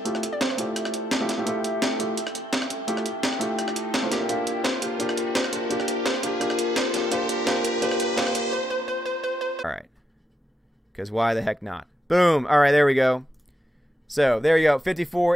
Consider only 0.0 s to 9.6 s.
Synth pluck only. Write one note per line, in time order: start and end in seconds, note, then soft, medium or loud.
0.33 0.39 D5 medium
0.41 0.47 C5 medium
0.50 0.56 C5 medium
4.64 4.86 C5 medium
5.35 5.56 C5 medium
6.06 6.27 C5 medium
6.76 6.98 C5 medium
7.12 7.33 C5 medium
7.47 7.68 C5 medium
7.82 8.04 C5 loud
8.17 8.39 C5 medium
8.53 8.69 C5 loud
8.70 8.87 C5 loud
8.88 9.04 C5 loud
9.06 9.22 C5 loud
9.24 9.40 C5 loud
9.41 9.57 C5 loud
9.59 9.64 C5 loud